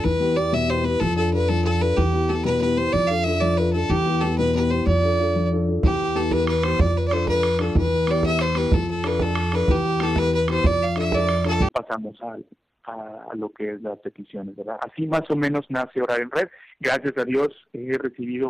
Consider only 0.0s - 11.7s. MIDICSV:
0, 0, Header, 1, 5, 480
1, 0, Start_track
1, 0, Tempo, 321199
1, 73, Time_signature, 6, 3, 24, 8
1, 17468, End_track
2, 0, Start_track
2, 0, Title_t, "Fiddle"
2, 0, Program_c, 0, 110
2, 58, Note_on_c, 0, 71, 94
2, 547, Note_on_c, 0, 74, 87
2, 569, Note_off_c, 0, 71, 0
2, 801, Note_on_c, 0, 76, 95
2, 824, Note_off_c, 0, 74, 0
2, 1038, Note_on_c, 0, 72, 84
2, 1060, Note_off_c, 0, 76, 0
2, 1266, Note_on_c, 0, 71, 89
2, 1288, Note_off_c, 0, 72, 0
2, 1496, Note_on_c, 0, 69, 98
2, 1518, Note_off_c, 0, 71, 0
2, 1738, Note_off_c, 0, 69, 0
2, 1747, Note_on_c, 0, 69, 76
2, 1973, Note_off_c, 0, 69, 0
2, 1992, Note_on_c, 0, 71, 87
2, 2227, Note_on_c, 0, 69, 99
2, 2249, Note_off_c, 0, 71, 0
2, 2448, Note_off_c, 0, 69, 0
2, 2456, Note_on_c, 0, 69, 83
2, 2715, Note_on_c, 0, 71, 92
2, 2738, Note_off_c, 0, 69, 0
2, 2947, Note_on_c, 0, 67, 89
2, 2969, Note_off_c, 0, 71, 0
2, 3427, Note_on_c, 0, 69, 80
2, 3449, Note_off_c, 0, 67, 0
2, 3648, Note_off_c, 0, 69, 0
2, 3657, Note_on_c, 0, 71, 97
2, 3888, Note_off_c, 0, 71, 0
2, 3901, Note_on_c, 0, 71, 87
2, 4144, Note_on_c, 0, 72, 95
2, 4167, Note_off_c, 0, 71, 0
2, 4370, Note_on_c, 0, 74, 105
2, 4392, Note_off_c, 0, 72, 0
2, 4594, Note_on_c, 0, 77, 95
2, 4617, Note_off_c, 0, 74, 0
2, 4841, Note_on_c, 0, 76, 99
2, 4864, Note_off_c, 0, 77, 0
2, 5090, Note_on_c, 0, 74, 100
2, 5113, Note_off_c, 0, 76, 0
2, 5341, Note_on_c, 0, 71, 88
2, 5364, Note_off_c, 0, 74, 0
2, 5563, Note_off_c, 0, 71, 0
2, 5572, Note_on_c, 0, 69, 87
2, 5825, Note_on_c, 0, 67, 98
2, 5847, Note_off_c, 0, 69, 0
2, 6289, Note_on_c, 0, 69, 88
2, 6311, Note_off_c, 0, 67, 0
2, 6537, Note_off_c, 0, 69, 0
2, 6546, Note_on_c, 0, 71, 96
2, 6772, Note_off_c, 0, 71, 0
2, 6801, Note_on_c, 0, 71, 84
2, 7032, Note_on_c, 0, 72, 83
2, 7055, Note_off_c, 0, 71, 0
2, 7272, Note_off_c, 0, 72, 0
2, 7281, Note_on_c, 0, 74, 90
2, 8176, Note_off_c, 0, 74, 0
2, 8736, Note_on_c, 0, 67, 93
2, 9208, Note_on_c, 0, 69, 80
2, 9230, Note_off_c, 0, 67, 0
2, 9451, Note_on_c, 0, 71, 95
2, 9473, Note_off_c, 0, 69, 0
2, 9670, Note_off_c, 0, 71, 0
2, 9679, Note_on_c, 0, 71, 78
2, 9912, Note_on_c, 0, 72, 91
2, 9935, Note_off_c, 0, 71, 0
2, 10169, Note_on_c, 0, 74, 98
2, 10191, Note_off_c, 0, 72, 0
2, 10418, Note_on_c, 0, 71, 80
2, 10440, Note_off_c, 0, 74, 0
2, 10569, Note_off_c, 0, 71, 0
2, 10578, Note_on_c, 0, 74, 60
2, 10650, Note_on_c, 0, 72, 86
2, 10672, Note_off_c, 0, 74, 0
2, 10880, Note_off_c, 0, 72, 0
2, 10892, Note_on_c, 0, 71, 98
2, 11303, Note_off_c, 0, 71, 0
2, 11303, Note_on_c, 0, 71, 62
2, 11381, Note_on_c, 0, 69, 86
2, 11403, Note_off_c, 0, 71, 0
2, 11605, Note_off_c, 0, 69, 0
2, 11620, Note_on_c, 0, 71, 94
2, 12114, Note_on_c, 0, 74, 88
2, 12136, Note_off_c, 0, 71, 0
2, 12332, Note_off_c, 0, 74, 0
2, 12342, Note_on_c, 0, 76, 103
2, 12570, Note_on_c, 0, 72, 91
2, 12593, Note_off_c, 0, 76, 0
2, 12812, Note_on_c, 0, 71, 94
2, 12834, Note_off_c, 0, 72, 0
2, 13063, Note_on_c, 0, 69, 92
2, 13085, Note_off_c, 0, 71, 0
2, 13286, Note_off_c, 0, 69, 0
2, 13310, Note_on_c, 0, 69, 86
2, 13551, Note_on_c, 0, 71, 87
2, 13574, Note_off_c, 0, 69, 0
2, 13779, Note_on_c, 0, 69, 93
2, 13801, Note_off_c, 0, 71, 0
2, 14268, Note_on_c, 0, 71, 89
2, 14290, Note_off_c, 0, 69, 0
2, 14511, Note_on_c, 0, 67, 95
2, 14533, Note_off_c, 0, 71, 0
2, 14993, Note_on_c, 0, 69, 94
2, 15016, Note_off_c, 0, 67, 0
2, 15221, Note_on_c, 0, 71, 105
2, 15243, Note_off_c, 0, 69, 0
2, 15445, Note_off_c, 0, 71, 0
2, 15462, Note_on_c, 0, 71, 84
2, 15670, Note_off_c, 0, 71, 0
2, 15693, Note_on_c, 0, 72, 99
2, 15935, Note_on_c, 0, 74, 109
2, 15957, Note_off_c, 0, 72, 0
2, 16182, Note_on_c, 0, 77, 100
2, 16204, Note_off_c, 0, 74, 0
2, 16405, Note_off_c, 0, 77, 0
2, 16416, Note_on_c, 0, 76, 98
2, 16660, Note_on_c, 0, 74, 109
2, 16683, Note_off_c, 0, 76, 0
2, 17125, Note_off_c, 0, 74, 0
2, 17148, Note_on_c, 0, 69, 93
2, 17366, Note_on_c, 0, 67, 105
2, 17388, Note_off_c, 0, 69, 0
2, 17468, Note_off_c, 0, 67, 0
2, 17468, End_track
3, 0, Start_track
3, 0, Title_t, "Upright piano"
3, 0, Program_c, 1, 0
3, 59, Note_on_c, 1, 52, 61
3, 297, Note_on_c, 1, 59, 51
3, 302, Note_on_c, 1, 64, 44
3, 311, Note_on_c, 1, 67, 57
3, 515, Note_off_c, 1, 59, 0
3, 520, Note_off_c, 1, 64, 0
3, 525, Note_off_c, 1, 67, 0
3, 532, Note_off_c, 1, 52, 0
3, 538, Note_on_c, 1, 59, 52
3, 542, Note_on_c, 1, 64, 48
3, 548, Note_on_c, 1, 67, 58
3, 782, Note_on_c, 1, 47, 70
3, 928, Note_off_c, 1, 59, 0
3, 931, Note_off_c, 1, 64, 0
3, 934, Note_off_c, 1, 67, 0
3, 1016, Note_on_c, 1, 59, 53
3, 1020, Note_on_c, 1, 64, 47
3, 1026, Note_on_c, 1, 67, 58
3, 1229, Note_off_c, 1, 59, 0
3, 1237, Note_off_c, 1, 64, 0
3, 1245, Note_off_c, 1, 67, 0
3, 1251, Note_on_c, 1, 59, 46
3, 1253, Note_off_c, 1, 47, 0
3, 1259, Note_on_c, 1, 64, 46
3, 1267, Note_on_c, 1, 67, 48
3, 1452, Note_off_c, 1, 59, 0
3, 1457, Note_off_c, 1, 64, 0
3, 1462, Note_off_c, 1, 67, 0
3, 1503, Note_on_c, 1, 53, 64
3, 1735, Note_on_c, 1, 62, 49
3, 1738, Note_on_c, 1, 65, 47
3, 1746, Note_on_c, 1, 69, 54
3, 1953, Note_off_c, 1, 62, 0
3, 1963, Note_off_c, 1, 65, 0
3, 1966, Note_off_c, 1, 69, 0
3, 1973, Note_off_c, 1, 53, 0
3, 1976, Note_on_c, 1, 62, 51
3, 1986, Note_on_c, 1, 65, 47
3, 1989, Note_on_c, 1, 69, 55
3, 2230, Note_on_c, 1, 53, 69
3, 2367, Note_off_c, 1, 62, 0
3, 2373, Note_off_c, 1, 65, 0
3, 2374, Note_off_c, 1, 69, 0
3, 2457, Note_on_c, 1, 62, 48
3, 2465, Note_on_c, 1, 65, 48
3, 2467, Note_on_c, 1, 69, 54
3, 2671, Note_off_c, 1, 62, 0
3, 2681, Note_off_c, 1, 69, 0
3, 2682, Note_off_c, 1, 65, 0
3, 2693, Note_on_c, 1, 62, 46
3, 2697, Note_off_c, 1, 53, 0
3, 2703, Note_on_c, 1, 69, 50
3, 2704, Note_on_c, 1, 65, 43
3, 2893, Note_off_c, 1, 62, 0
3, 2899, Note_off_c, 1, 69, 0
3, 2900, Note_off_c, 1, 65, 0
3, 2948, Note_on_c, 1, 52, 62
3, 3185, Note_on_c, 1, 59, 47
3, 3194, Note_on_c, 1, 64, 45
3, 3200, Note_on_c, 1, 67, 53
3, 3398, Note_off_c, 1, 59, 0
3, 3403, Note_off_c, 1, 64, 0
3, 3406, Note_off_c, 1, 67, 0
3, 3416, Note_off_c, 1, 52, 0
3, 3421, Note_on_c, 1, 59, 48
3, 3425, Note_on_c, 1, 64, 50
3, 3428, Note_on_c, 1, 67, 59
3, 3659, Note_on_c, 1, 47, 63
3, 3810, Note_off_c, 1, 59, 0
3, 3812, Note_off_c, 1, 64, 0
3, 3814, Note_off_c, 1, 67, 0
3, 3897, Note_on_c, 1, 59, 48
3, 3906, Note_on_c, 1, 64, 48
3, 3909, Note_on_c, 1, 67, 56
3, 4110, Note_off_c, 1, 59, 0
3, 4122, Note_off_c, 1, 64, 0
3, 4126, Note_off_c, 1, 67, 0
3, 4131, Note_off_c, 1, 47, 0
3, 4133, Note_on_c, 1, 59, 46
3, 4144, Note_on_c, 1, 64, 44
3, 4148, Note_on_c, 1, 67, 53
3, 4333, Note_off_c, 1, 59, 0
3, 4340, Note_off_c, 1, 64, 0
3, 4342, Note_off_c, 1, 67, 0
3, 4383, Note_on_c, 1, 53, 61
3, 4615, Note_on_c, 1, 62, 49
3, 4620, Note_on_c, 1, 65, 44
3, 4625, Note_on_c, 1, 69, 54
3, 4831, Note_off_c, 1, 62, 0
3, 4839, Note_off_c, 1, 65, 0
3, 4844, Note_off_c, 1, 69, 0
3, 4853, Note_off_c, 1, 53, 0
3, 4853, Note_on_c, 1, 62, 49
3, 4862, Note_on_c, 1, 65, 46
3, 4866, Note_on_c, 1, 69, 56
3, 5100, Note_on_c, 1, 53, 67
3, 5245, Note_off_c, 1, 62, 0
3, 5250, Note_off_c, 1, 65, 0
3, 5253, Note_off_c, 1, 69, 0
3, 5333, Note_on_c, 1, 62, 50
3, 5340, Note_on_c, 1, 65, 49
3, 5343, Note_on_c, 1, 69, 52
3, 5554, Note_off_c, 1, 62, 0
3, 5563, Note_off_c, 1, 65, 0
3, 5572, Note_off_c, 1, 53, 0
3, 5572, Note_off_c, 1, 69, 0
3, 5576, Note_on_c, 1, 62, 49
3, 5585, Note_on_c, 1, 65, 42
3, 5594, Note_on_c, 1, 69, 55
3, 5775, Note_off_c, 1, 62, 0
3, 5780, Note_off_c, 1, 65, 0
3, 5785, Note_off_c, 1, 69, 0
3, 5832, Note_on_c, 1, 52, 65
3, 6062, Note_on_c, 1, 59, 51
3, 6066, Note_on_c, 1, 64, 44
3, 6069, Note_on_c, 1, 67, 57
3, 6294, Note_off_c, 1, 59, 0
3, 6298, Note_off_c, 1, 52, 0
3, 6299, Note_off_c, 1, 64, 0
3, 6302, Note_off_c, 1, 67, 0
3, 6316, Note_on_c, 1, 59, 54
3, 6321, Note_on_c, 1, 64, 47
3, 6324, Note_on_c, 1, 67, 59
3, 6559, Note_on_c, 1, 47, 67
3, 6699, Note_off_c, 1, 59, 0
3, 6701, Note_off_c, 1, 64, 0
3, 6703, Note_off_c, 1, 67, 0
3, 6795, Note_on_c, 1, 59, 52
3, 6800, Note_on_c, 1, 64, 49
3, 6804, Note_on_c, 1, 67, 59
3, 7010, Note_off_c, 1, 59, 0
3, 7020, Note_off_c, 1, 64, 0
3, 7021, Note_off_c, 1, 47, 0
3, 7024, Note_off_c, 1, 67, 0
3, 7032, Note_on_c, 1, 59, 46
3, 7042, Note_on_c, 1, 64, 41
3, 7046, Note_on_c, 1, 67, 50
3, 7224, Note_off_c, 1, 59, 0
3, 7230, Note_off_c, 1, 64, 0
3, 7233, Note_off_c, 1, 67, 0
3, 7269, Note_on_c, 1, 53, 63
3, 7511, Note_on_c, 1, 62, 48
3, 7517, Note_on_c, 1, 65, 46
3, 7526, Note_on_c, 1, 69, 53
3, 7732, Note_off_c, 1, 62, 0
3, 7736, Note_off_c, 1, 53, 0
3, 7737, Note_off_c, 1, 65, 0
3, 7744, Note_off_c, 1, 69, 0
3, 7754, Note_on_c, 1, 62, 53
3, 7759, Note_on_c, 1, 65, 47
3, 7766, Note_on_c, 1, 69, 57
3, 8001, Note_on_c, 1, 53, 61
3, 8137, Note_off_c, 1, 62, 0
3, 8140, Note_off_c, 1, 65, 0
3, 8144, Note_off_c, 1, 69, 0
3, 8244, Note_on_c, 1, 62, 50
3, 8247, Note_on_c, 1, 65, 44
3, 8253, Note_on_c, 1, 69, 57
3, 8462, Note_off_c, 1, 53, 0
3, 8467, Note_off_c, 1, 62, 0
3, 8474, Note_off_c, 1, 65, 0
3, 8483, Note_off_c, 1, 69, 0
3, 8489, Note_on_c, 1, 62, 44
3, 8497, Note_on_c, 1, 65, 42
3, 8506, Note_on_c, 1, 69, 50
3, 8674, Note_off_c, 1, 62, 0
3, 8678, Note_off_c, 1, 65, 0
3, 8684, Note_off_c, 1, 69, 0
3, 8721, Note_on_c, 1, 52, 67
3, 9190, Note_on_c, 1, 59, 55
3, 9194, Note_on_c, 1, 64, 49
3, 9202, Note_on_c, 1, 67, 56
3, 9656, Note_off_c, 1, 59, 0
3, 9658, Note_off_c, 1, 64, 0
3, 9662, Note_off_c, 1, 67, 0
3, 9914, Note_on_c, 1, 59, 46
3, 9923, Note_on_c, 1, 64, 40
3, 9932, Note_on_c, 1, 67, 50
3, 10112, Note_off_c, 1, 52, 0
3, 10145, Note_off_c, 1, 59, 0
3, 10150, Note_off_c, 1, 64, 0
3, 10154, Note_off_c, 1, 67, 0
3, 10156, Note_on_c, 1, 53, 65
3, 10624, Note_on_c, 1, 62, 53
3, 10634, Note_on_c, 1, 65, 50
3, 10639, Note_on_c, 1, 69, 58
3, 11093, Note_off_c, 1, 62, 0
3, 11098, Note_off_c, 1, 65, 0
3, 11100, Note_off_c, 1, 69, 0
3, 11337, Note_on_c, 1, 62, 50
3, 11340, Note_on_c, 1, 65, 44
3, 11354, Note_on_c, 1, 69, 50
3, 11550, Note_off_c, 1, 53, 0
3, 11576, Note_off_c, 1, 62, 0
3, 11578, Note_off_c, 1, 65, 0
3, 11585, Note_off_c, 1, 69, 0
3, 11595, Note_on_c, 1, 52, 70
3, 12065, Note_on_c, 1, 59, 54
3, 12077, Note_on_c, 1, 64, 48
3, 12082, Note_on_c, 1, 67, 60
3, 12533, Note_off_c, 1, 59, 0
3, 12539, Note_off_c, 1, 64, 0
3, 12541, Note_off_c, 1, 67, 0
3, 12776, Note_on_c, 1, 59, 45
3, 12783, Note_on_c, 1, 64, 43
3, 12790, Note_on_c, 1, 67, 55
3, 12989, Note_off_c, 1, 52, 0
3, 13015, Note_off_c, 1, 59, 0
3, 13019, Note_off_c, 1, 64, 0
3, 13022, Note_off_c, 1, 67, 0
3, 13025, Note_on_c, 1, 53, 65
3, 13503, Note_on_c, 1, 62, 52
3, 13509, Note_on_c, 1, 65, 46
3, 13515, Note_on_c, 1, 69, 57
3, 13972, Note_off_c, 1, 62, 0
3, 13975, Note_off_c, 1, 65, 0
3, 13978, Note_off_c, 1, 69, 0
3, 14234, Note_on_c, 1, 62, 43
3, 14236, Note_on_c, 1, 65, 41
3, 14245, Note_on_c, 1, 69, 54
3, 14424, Note_off_c, 1, 53, 0
3, 14464, Note_off_c, 1, 62, 0
3, 14465, Note_off_c, 1, 65, 0
3, 14470, Note_off_c, 1, 69, 0
3, 14471, Note_on_c, 1, 52, 61
3, 14945, Note_on_c, 1, 59, 50
3, 14947, Note_on_c, 1, 64, 46
3, 14954, Note_on_c, 1, 67, 60
3, 15413, Note_off_c, 1, 59, 0
3, 15414, Note_off_c, 1, 64, 0
3, 15417, Note_off_c, 1, 67, 0
3, 15662, Note_on_c, 1, 59, 47
3, 15666, Note_on_c, 1, 64, 43
3, 15673, Note_on_c, 1, 67, 52
3, 15867, Note_off_c, 1, 52, 0
3, 15898, Note_off_c, 1, 59, 0
3, 15900, Note_off_c, 1, 64, 0
3, 15904, Note_off_c, 1, 67, 0
3, 15904, Note_on_c, 1, 53, 63
3, 16380, Note_on_c, 1, 62, 54
3, 16386, Note_on_c, 1, 65, 47
3, 16391, Note_on_c, 1, 69, 55
3, 16850, Note_off_c, 1, 62, 0
3, 16853, Note_off_c, 1, 65, 0
3, 16855, Note_off_c, 1, 69, 0
3, 17100, Note_on_c, 1, 62, 46
3, 17112, Note_on_c, 1, 69, 53
3, 17113, Note_on_c, 1, 65, 46
3, 17304, Note_off_c, 1, 53, 0
3, 17337, Note_off_c, 1, 62, 0
3, 17343, Note_off_c, 1, 69, 0
3, 17344, Note_off_c, 1, 65, 0
3, 17348, Note_on_c, 1, 55, 66
3, 17468, Note_off_c, 1, 55, 0
3, 17468, End_track
4, 0, Start_track
4, 0, Title_t, "Upright bass"
4, 0, Program_c, 2, 32
4, 78, Note_on_c, 2, 40, 77
4, 1487, Note_off_c, 2, 40, 0
4, 1515, Note_on_c, 2, 41, 82
4, 2925, Note_off_c, 2, 41, 0
4, 2951, Note_on_c, 2, 40, 78
4, 4363, Note_off_c, 2, 40, 0
4, 4388, Note_on_c, 2, 41, 75
4, 5801, Note_off_c, 2, 41, 0
4, 5821, Note_on_c, 2, 40, 79
4, 7237, Note_off_c, 2, 40, 0
4, 7271, Note_on_c, 2, 41, 81
4, 8682, Note_off_c, 2, 41, 0
4, 8714, Note_on_c, 2, 40, 79
4, 10123, Note_off_c, 2, 40, 0
4, 10150, Note_on_c, 2, 41, 81
4, 11561, Note_off_c, 2, 41, 0
4, 11583, Note_on_c, 2, 40, 78
4, 12997, Note_off_c, 2, 40, 0
4, 13027, Note_on_c, 2, 41, 80
4, 14439, Note_off_c, 2, 41, 0
4, 14470, Note_on_c, 2, 40, 79
4, 15880, Note_off_c, 2, 40, 0
4, 15904, Note_on_c, 2, 41, 77
4, 17318, Note_off_c, 2, 41, 0
4, 17340, Note_on_c, 2, 43, 81
4, 17468, Note_off_c, 2, 43, 0
4, 17468, End_track
5, 0, Start_track
5, 0, Title_t, "Bodhran"
5, 8716, Note_on_c, 9, 64, 83
5, 8866, Note_off_c, 9, 64, 0
5, 9435, Note_on_c, 9, 64, 82
5, 9584, Note_off_c, 9, 64, 0
5, 9674, Note_on_c, 9, 64, 66
5, 9823, Note_off_c, 9, 64, 0
5, 9914, Note_on_c, 9, 64, 62
5, 10064, Note_off_c, 9, 64, 0
5, 10152, Note_on_c, 9, 64, 88
5, 10301, Note_off_c, 9, 64, 0
5, 10629, Note_on_c, 9, 64, 65
5, 10779, Note_off_c, 9, 64, 0
5, 10867, Note_on_c, 9, 64, 74
5, 11016, Note_off_c, 9, 64, 0
5, 11106, Note_on_c, 9, 64, 61
5, 11256, Note_off_c, 9, 64, 0
5, 11341, Note_on_c, 9, 64, 59
5, 11490, Note_off_c, 9, 64, 0
5, 11588, Note_on_c, 9, 64, 81
5, 11738, Note_off_c, 9, 64, 0
5, 12062, Note_on_c, 9, 64, 59
5, 12212, Note_off_c, 9, 64, 0
5, 12299, Note_on_c, 9, 64, 82
5, 12448, Note_off_c, 9, 64, 0
5, 12536, Note_on_c, 9, 64, 60
5, 12686, Note_off_c, 9, 64, 0
5, 12780, Note_on_c, 9, 64, 58
5, 12929, Note_off_c, 9, 64, 0
5, 13025, Note_on_c, 9, 64, 79
5, 13174, Note_off_c, 9, 64, 0
5, 13508, Note_on_c, 9, 64, 65
5, 13657, Note_off_c, 9, 64, 0
5, 13742, Note_on_c, 9, 64, 78
5, 13891, Note_off_c, 9, 64, 0
5, 13980, Note_on_c, 9, 64, 63
5, 14129, Note_off_c, 9, 64, 0
5, 14227, Note_on_c, 9, 64, 58
5, 14377, Note_off_c, 9, 64, 0
5, 14466, Note_on_c, 9, 64, 77
5, 14616, Note_off_c, 9, 64, 0
5, 14946, Note_on_c, 9, 64, 61
5, 15095, Note_off_c, 9, 64, 0
5, 15181, Note_on_c, 9, 64, 76
5, 15330, Note_off_c, 9, 64, 0
5, 15662, Note_on_c, 9, 64, 61
5, 15811, Note_off_c, 9, 64, 0
5, 15903, Note_on_c, 9, 64, 82
5, 16053, Note_off_c, 9, 64, 0
5, 16376, Note_on_c, 9, 64, 59
5, 16525, Note_off_c, 9, 64, 0
5, 16619, Note_on_c, 9, 64, 74
5, 16769, Note_off_c, 9, 64, 0
5, 16866, Note_on_c, 9, 64, 61
5, 17015, Note_off_c, 9, 64, 0
5, 17103, Note_on_c, 9, 64, 53
5, 17252, Note_off_c, 9, 64, 0
5, 17344, Note_on_c, 9, 64, 66
5, 17468, Note_off_c, 9, 64, 0
5, 17468, End_track
0, 0, End_of_file